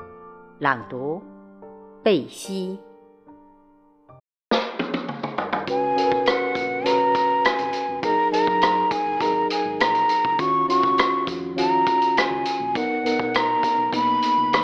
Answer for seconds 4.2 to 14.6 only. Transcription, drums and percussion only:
4.51 snare medium
4.79 high tom medium
4.94 high tom medium
5.08 mid tom medium
5.23 mid tom medium
5.38 floor tom medium
5.53 floor tom medium
5.67 kick medium
5.67 closed hi-hat medium
5.98 closed hi-hat medium
6.12 kick medium
6.26 cross-stick loud
6.26 closed hi-hat medium
6.55 kick medium
6.55 closed hi-hat medium
6.86 cross-stick soft
6.86 closed hi-hat medium
7.15 kick medium
7.15 closed hi-hat medium
7.45 cross-stick medium
7.45 closed hi-hat medium
7.58 closed hi-hat soft
7.73 closed hi-hat medium
8.03 kick medium
8.03 closed hi-hat medium
8.33 closed hi-hat medium
8.47 kick medium
8.61 cross-stick medium
8.61 closed hi-hat medium
8.91 kick medium
8.91 closed hi-hat medium
9.21 kick medium
9.21 cross-stick soft
9.21 closed hi-hat medium
9.50 closed hi-hat medium
9.80 cross-stick medium
9.80 closed hi-hat medium
9.95 closed hi-hat soft
10.09 closed hi-hat medium
10.25 kick medium
10.39 kick medium
10.39 closed hi-hat medium
10.70 closed hi-hat medium
10.83 kick medium
10.98 cross-stick loud
10.98 closed hi-hat medium
11.27 kick medium
11.27 closed hi-hat medium
11.58 closed hi-hat medium
11.86 kick medium
11.86 closed hi-hat medium
12.02 closed hi-hat soft
12.17 cross-stick medium
12.17 closed hi-hat medium
12.45 closed hi-hat medium
12.75 kick medium
12.75 closed hi-hat medium
13.06 closed hi-hat medium
13.20 kick medium
13.34 cross-stick loud
13.34 closed hi-hat medium
13.63 kick medium
13.63 closed hi-hat medium
13.93 kick medium
13.93 closed hi-hat medium
14.22 closed hi-hat medium
14.53 cross-stick medium
14.53 closed hi-hat medium

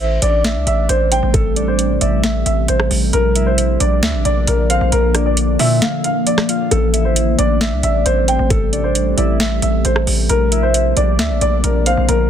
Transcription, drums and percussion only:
0.00 closed hi-hat medium
0.22 closed hi-hat medium
0.44 snare loud
0.44 closed hi-hat medium
0.67 closed hi-hat medium
0.89 closed hi-hat medium
1.12 closed hi-hat medium
1.34 kick loud
1.34 closed hi-hat medium
1.56 closed hi-hat medium
1.79 closed hi-hat medium
2.01 closed hi-hat medium
2.23 snare loud
2.23 closed hi-hat medium
2.46 closed hi-hat medium
2.68 closed hi-hat medium
2.80 cross-stick medium
2.91 open hi-hat medium
3.13 closed hi-hat medium
3.36 closed hi-hat medium
3.58 closed hi-hat loud
3.80 closed hi-hat medium
4.03 snare loud
4.03 closed hi-hat medium
4.25 closed hi-hat medium
4.47 closed hi-hat medium
4.70 closed hi-hat medium
4.92 closed hi-hat medium
5.15 cross-stick medium
5.15 closed hi-hat medium
5.37 closed hi-hat medium
5.59 open hi-hat medium
5.82 snare loud
5.82 closed hi-hat medium
6.04 closed hi-hat medium
6.27 closed hi-hat medium
6.38 cross-stick medium
6.38 snare medium
6.49 closed hi-hat medium
6.71 closed hi-hat medium
6.94 closed hi-hat medium
7.16 closed hi-hat loud
7.39 closed hi-hat medium
7.61 snare loud
7.61 closed hi-hat medium
7.83 closed hi-hat medium
8.06 closed hi-hat medium
8.28 closed hi-hat medium
8.50 kick loud
8.50 closed hi-hat medium
8.73 closed hi-hat medium
8.95 closed hi-hat medium
9.18 closed hi-hat medium
9.40 snare loud
9.40 closed hi-hat medium
9.62 closed hi-hat medium
9.85 closed hi-hat medium
9.96 cross-stick medium
10.07 open hi-hat medium
10.29 closed hi-hat medium
10.52 closed hi-hat medium
10.74 closed hi-hat medium
10.97 closed hi-hat medium
11.19 snare loud
11.19 closed hi-hat medium
11.41 closed hi-hat medium
11.64 closed hi-hat medium
11.86 closed hi-hat medium
12.09 closed hi-hat medium

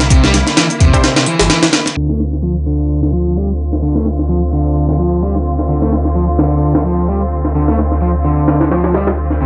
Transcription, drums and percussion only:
0.00 snare medium
0.00 closed hi-hat medium
0.10 kick loud
0.10 closed hi-hat medium
0.24 snare medium
0.24 closed hi-hat soft
0.34 snare soft
0.34 closed hi-hat medium
0.47 snare soft
0.47 closed hi-hat medium
0.57 snare loud
0.57 closed hi-hat medium
0.70 closed hi-hat soft
0.80 kick medium
0.80 closed hi-hat medium
0.93 kick medium
0.93 closed hi-hat medium
1.04 snare loud
1.04 closed hi-hat medium
1.16 snare loud
1.16 closed hi-hat medium
1.16 closed hi-hat soft
1.26 closed hi-hat medium
1.39 snare loud
1.39 closed hi-hat medium
1.50 snare loud
1.50 closed hi-hat medium
1.63 snare loud
1.63 closed hi-hat medium
1.63 closed hi-hat soft
1.73 snare loud
1.73 closed hi-hat medium
1.86 snare soft
1.86 closed hi-hat medium
1.96 closed hi-hat medium
2.09 snare medium
2.20 snare medium
2.20 closed hi-hat medium
2.33 snare soft
2.43 closed hi-hat medium
2.66 closed hi-hat medium
2.90 closed hi-hat medium
3.03 snare soft
3.13 closed hi-hat medium
3.37 closed hi-hat medium
3.60 closed hi-hat medium
3.73 snare soft
3.83 closed hi-hat medium
3.96 snare medium
4.06 snare soft
4.06 closed hi-hat medium
4.19 snare soft
4.29 closed hi-hat medium
4.43 closed hi-hat soft
4.53 closed hi-hat medium
4.76 closed hi-hat medium
4.89 snare soft
4.99 closed hi-hat medium
5.22 closed hi-hat medium
5.35 snare soft
5.45 closed hi-hat medium
5.59 snare soft
5.69 closed hi-hat medium
5.82 snare medium
5.93 snare medium
5.93 closed hi-hat medium
6.05 snare soft
6.15 closed hi-hat medium
6.39 snare medium
6.39 closed hi-hat medium
6.52 closed hi-hat soft
6.62 closed hi-hat medium
6.75 snare loud
6.75 closed hi-hat medium
6.85 closed hi-hat soft
6.98 closed hi-hat medium
7.09 closed hi-hat medium
7.32 closed hi-hat medium
7.45 snare soft
7.55 closed hi-hat medium
7.68 snare medium
7.79 snare soft
7.79 closed hi-hat medium
7.92 snare soft
8.02 closed hi-hat medium
8.15 closed hi-hat soft
8.25 closed hi-hat medium
8.48 snare loud
8.48 closed hi-hat medium
8.61 snare loud
8.61 closed hi-hat medium
8.71 snare loud
8.71 closed hi-hat medium
8.84 snare medium
8.84 closed hi-hat medium
8.94 snare loud
8.94 closed hi-hat medium
9.07 snare loud
9.07 closed hi-hat medium
9.18 closed hi-hat medium
9.31 snare soft
9.41 closed hi-hat medium

